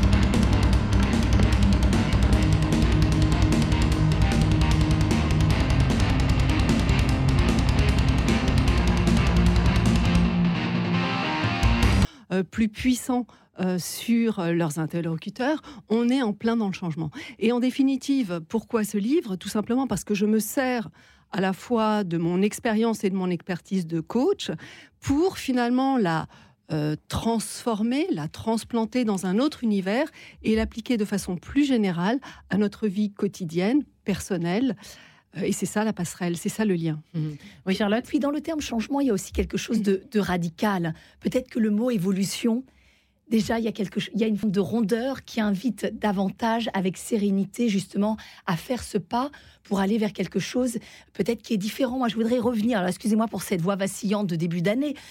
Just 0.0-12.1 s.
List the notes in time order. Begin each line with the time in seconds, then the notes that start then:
Already playing: C3 G3 D4 D#4
0.03 C1 C2 G2, kick
0.12 D#1 D#2 A#2, kick
0.23 C1 C2 G2, kick
0.33 C1 C2 G2, snare, crash
0.43 C1 C2 G2, kick
0.52 G1 G2 D3, kick
0.62 C1 C2 G2, kick
0.73 C1 C2 G2, kick, crash
0.92 C1 C2 G2, kick
1.02 F1 F2 C3, kick
1.13 C1 C2 G2, snare, crash
1.23 C1 C2 G2, kick
1.33 C1 C2 G2, kick
1.43 G#1 G#2 D#3, kick
1.52 C1 C2 G2, kick, crash
1.62 C1 C2 G2, kick
1.73 C1 C2 G2, kick
1.83 C1 C2 G2, kick
1.92 G1 G2 D3, snare, crash
2.03 muted fingered electric bass stroke, muted distorted electric guitar stroke
2.13 C1 C2 G2, kick
2.22 C1 C2 G2, kick
2.31 G#1 G#2 D#3 G#3 G#4, kick, crash
2.43 G#1 G#2 D#3, kick
2.53 G#1 G#2 D#3, kick
2.62 G#1 G#2 D#3, kick
2.72 G#1 G#2 D#3, snare, crash
2.82 A#1 A#2 F3, kick
2.92 G#1 G#2 D#3, kick
3.02 G#1 G#2 D#3, kick
3.11 G#1 G#2 D#3, kick, crash
3.22 G#1 G#2 D#3, kick
3.32 A#1 A#2 F3, kick
3.42 G#1 G#2 D#3, kick
3.52 G#1 G#2 D#3, snare, crash
3.62 G#1 G#2 D#3, kick
3.72 D#2 D#3 A#3, kick
3.82 G#1 G#2 D#3, kick
3.92 G#1 G#2 D#3, kick, crash
4.12 G#1 G#2 D#3, kick
4.22 C2 C3 G3, kick
4.32 G#1 G#2 D#3, snare, crash
4.42 G#1 G#2 D#3, kick
4.51 G#1 G#2 D#3, kick
4.61 D#2 D#3 A#3, kick
4.71 G#1 G#2 D#3, kick, crash
4.81 G#1 G#2 D#3, kick
4.91 G#1 G#2 D#3, kick
5.01 G#1 G#2 D#3, kick
5.11 D#2 D#3 A#3, snare, crash
5.22 muted fingered electric bass stroke, muted distorted electric guitar stroke
5.31 G#1 G#2 D#3, kick
5.40 G#1 G#2 D#3, kick
5.50 F1 F2 C3 F3 C4 G4 F5, kick, crash
5.60 F1 F2 C3, kick
5.70 F1 F2 C3, kick
5.80 F1 F2 C3, kick
5.90 F1 F2 C3, snare, crash
5.99 G1 G2 D3, kick
6.09 F1 F2 C3, kick
6.19 F1 F2 C3, kick
6.28 F1 F2 C3, kick, crash
6.38 F1 F2 C3, kick
6.48 G#1 G#2 D#3, kick
6.58 F1 F2 C3, kick
6.69 F1 F2 C3, snare, crash
6.79 F1 F2 C3, kick
6.88 C2 C3 G3, kick
6.98 F1 F2 C3, kick
7.09 F1 F2 C3, kick, crash
7.28 F1 F2 C3, kick
7.37 A#1 A#2 F3, kick
7.47 F1 F2 C3, snare, crash
7.57 F1 F2 C3, kick
7.66 F1 F2 C3, kick
7.76 C#2 C#3 G#3, kick
7.87 F1 F2 C3, kick, crash
7.96 F1 F2 C3, kick
8.07 F1 F2 C3, kick
8.17 F1 F2 C3, kick
8.27 C2 C3 G3, snare, crash
8.37 muted distorted electric guitar stroke, muted fingered electric bass stroke
8.47 F1 F2 C3, kick
8.57 F1 F2 C3, kick
8.67 A#1 A#2 F3 A#3 F4 A#4, kick, crash
8.77 A#1 A#2 F3, kick
8.87 A#1 A#2 F3, kick
8.96 A#1 A#2 F3, kick
9.06 A#1 A#2 F3, snare, crash
9.16 C2 C3 G3, kick
9.26 A#1 A#2 F3, kick
9.36 A#1 A#2 F3, kick
9.45 A#1 A#2 F3, kick, crash
9.56 A#1 A#2 F3, kick
9.64 C2 C3 G3, kick
9.75 A#1 A#2 F3, kick
9.85 A#1 A#2 F3, snare, crash
9.95 A#1 A#2 F3, kick
10.04 F2 F3 C4, kick
10.13 A#1 A#2 F3, kick
10.24 A#2 F3
10.45 A#2 F3
10.55 D#3 A#3
10.65 A#2 F3
10.75 A#2 F3
10.85 A#2 F3
10.94 F3 C4
11.03 C3 G3 C4
11.23 D#3 A#3 D#4
11.42 F3 C4 F4, high tom
11.63 A#2 F3 A#3, kick
11.81 C1 C2 G2 C3 G3 D4 D#4, kick, crash
11.92 C1 C2 G2, kick
12.02 C2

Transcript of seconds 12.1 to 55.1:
euh, plus puissant euh, sur euh, leurs interlocuteurs, on est en plein dans le changement. Et en définitive, pourquoi ce livre? Tout simplement parce que je me sers à la fois de mon expérience et de mon expertise de coach pour finalement la transformer, la transplanter dans un autre univers et l'appliquer de façon plus générale à notre vie quotidienne, personnelle. Et c'est ça la passerelle, c'est ça le lien. Mmh. Oui, Charlotte. Puis dans le terme changement, il y a aussi quelque chose de radical. Peut-être que le mot évolution déjà, il y a quelque il y a une forme de rondeur qui invite davantage, avec sérénité, justement, à faire ce pas pour aller vers quelque chose peut-être qui est différent. Moi, je voudrais revenir, alors excusez-moi pour cette voix vacillante de début d'année,